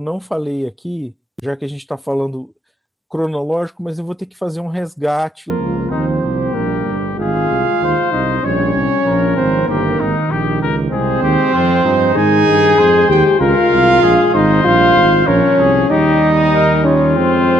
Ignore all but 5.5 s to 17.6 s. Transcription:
Already playing: trombone F3, french horn A#3, cornet F4, trumpet A#4
5.59 tuba C#2
5.89 tuba D#2, french horn C4, cornet D#4, trumpet C5
6.22 tuba C2, cornet G4
6.52 tuba A#1, trombone G3, french horn A#3, trumpet A#4
6.86 tuba G1
7.17 tuba G#1, trombone G#3, french horn F4, cornet G#4, trumpet F5
7.51 tuba C2
7.81 tuba D#2, cornet C5
8.11 tuba C2, french horn D#4, trumpet D#5
8.43 tuba A#1, trombone G3, french horn C#4, trumpet C#5, cornet C#5
8.75 tuba C2
9.04 tuba A#1, trombone F3, cornet A#4
9.36 tuba G#1, french horn C4, trumpet C5
9.67 tuba G1, trombone D#3, french horn A#3, cornet G4, trumpet A#4
10.00 tuba G#1, cornet D#4
10.30 tuba A#1, cornet G4
10.61 tuba C#2, cornet A#4
10.91 tuba C2, trombone G#3, french horn C4, cornet G#4, trumpet C5
11.22 tuba D#2, cornet G4
11.52 tuba F2, trombone F3, cornet F4
11.84 tuba G2, cornet D#4
12.14 tuba G#2, trombone D#3, french horn G#4, trumpet G#5
12.48 tuba G2
12.77 tuba F2, trombone G#3, cornet C5
13.09 tuba D#2, french horn G4, trumpet G5
13.39 tuba C#2, trombone G#3, french horn F4, cornet A#4, trumpet F5
13.71 tuba C2
14.02 tuba A#1, cornet G#4
14.34 tuba G#1, french horn D#4, cornet C5, trumpet D#5
14.64 tuba A#1, trombone G3, french horn F4, trumpet F5
14.96 tuba G#1
15.27 tuba A#1, trombone F3, french horn C#4, cornet A#4, trumpet C#5
15.58 tuba C2, cornet G#4
15.89 tuba D#2, trombone G3, french horn D#4, cornet G4, trumpet D#5
16.54 cornet A#4
16.84 french horn C#4, cornet F4, trumpet C#5
17.15 tuba F2, trombone G#3, french horn C4, trumpet C5

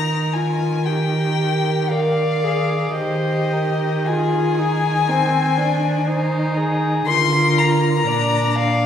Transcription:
Already playing: cello D#3, viola D#4, violin A#4 A#5
0.33 viola F4, violin G#5
0.86 viola G4, violin G5
1.90 viola A#4, violin D5 F5
2.44 viola G#4
2.94 cello D#3, viola G4, violin C5 D#5
3.52 violin A#4
4.06 viola F4, violin G#4 G#5
4.59 viola D#4
5.08 viola C4, violin C5
5.58 viola D4
6.07 viola D#4, violin C5
6.57 violin G#4
7.06 cello D3, viola F4, violin A#4 C6
7.58 violin A#5
8.07 cello A#2, viola D4, violin D5
8.58 violin F5

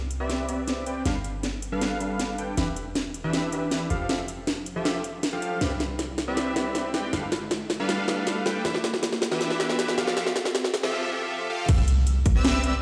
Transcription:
Already playing: 808-style bass C2, riser
0.11 closed hi-hat
0.20 analog polysynth C4 G4 B4 D5 E5
0.30 snare, closed hi-hat
0.49 analog polysynth C4 G4 B4 D5 E5, closed hi-hat
0.68 snare, closed hi-hat
0.86 analog polysynth C4 G4 B4 D5 G5, closed hi-hat
1.05 808-style bass G1, analog polysynth G3 D4 A4 B4 F5, snare, closed hi-hat
1.24 closed hi-hat
1.43 snare, closed hi-hat
1.62 closed hi-hat
1.72 analog polysynth G3 D4 A4 B4 F5
1.81 snare, closed hi-hat
2.00 analog polysynth G3 D4 A4 B4 F5, closed hi-hat
2.19 snare, closed hi-hat
2.38 analog polysynth G3 D4 A4 B4 G5, closed hi-hat
2.57 808-style bass E1, analog polysynth E3 D4 G4 B4 E5, snare, closed hi-hat
2.76 closed hi-hat
2.95 snare, closed hi-hat
3.14 closed hi-hat
3.24 analog polysynth E3 D4 G4 B4 E5
3.33 snare, closed hi-hat
3.52 analog polysynth E3 D4 G4 B4 E5, closed hi-hat
3.71 snare, closed hi-hat
3.90 808-style bass F1, analog polysynth F3 F4 G4 A4 F5, closed hi-hat
4.09 analog polysynth F3 F4 G4 A4 E5, snare, closed hi-hat
4.28 closed hi-hat
4.47 snare, closed hi-hat
4.66 closed hi-hat
4.76 analog polysynth F3 F4 G4 A4 E5
4.85 snare, closed hi-hat
5.04 closed hi-hat
5.23 snare, closed hi-hat
5.33 analog polysynth F3 F4 G4 A4 F5
5.42 closed hi-hat
5.61 808-style bass C2, analog polysynth C4 G4 B4 D5 E5, snare, closed hi-hat
5.80 snare, closed hi-hat
5.99 snare, closed hi-hat
6.18 snare, closed hi-hat
6.28 analog polysynth C4 G4 B4 D5 E5
6.37 snare, closed hi-hat
6.56 analog polysynth C4 G4 B4 D5 E5, snare, closed hi-hat
6.75 snare, closed hi-hat
6.94 analog polysynth C4 G4 B4 D5 G5, snare, closed hi-hat
7.13 808-style bass G1, analog polysynth G3 D4 A4 B4 F5, snare, closed hi-hat
7.32 snare, closed hi-hat
7.51 snare, closed hi-hat
7.70 snare, closed hi-hat
7.80 analog polysynth G3 D4 A4 B4 F5
7.89 snare, closed hi-hat
8.08 analog polysynth G3 D4 A4 B4 F5, snare, closed hi-hat
8.27 snare, closed hi-hat
8.46 analog polysynth G3 D4 A4 B4 G5, snare, closed hi-hat
8.65 808-style bass E1, analog polysynth E3 D4 G4 B4 E5, snare, closed hi-hat
8.74 snare
8.84 snare, closed hi-hat
8.94 snare
9.03 snare, closed hi-hat
9.12 snare
9.22 snare, closed hi-hat
9.32 analog polysynth E3 D4 G4 B4 E5, snare
9.41 snare, closed hi-hat
9.50 snare
9.60 analog polysynth E3 D4 G4 B4 E5, snare, closed hi-hat
9.69 snare
9.79 snare, closed hi-hat
9.88 snare
9.98 808-style bass F1, analog polysynth F3 F4 G4 A4 F5, snare, closed hi-hat
10.07 snare
10.17 analog polysynth F3 F4 G4 A4 E5, snare, closed hi-hat
10.27 snare
10.36 snare, closed hi-hat
10.45 snare
10.55 snare, closed hi-hat
10.64 snare
10.74 snare, closed hi-hat
10.83 analog polysynth F3 F4 G4 A4 E5, snare
11.12 analog polysynth F3 F4 G4 A4 E5
11.50 analog polysynth F3 F4 G4 A4 F5
11.69 808-style bass C2, analog polysynth C4 G4 B4 D5 E5, digital synth lead E6, kick, closed hi-hat, crash, impact
11.88 closed hi-hat
12.07 closed hi-hat
12.26 kick, closed hi-hat
12.35 analog polysynth C4 G4 B4 D5 E5, digital synth lead E6
12.45 snare, closed hi-hat
12.64 analog polysynth C4 G4 B4 D5 E5, digital synth lead E6, closed hi-hat

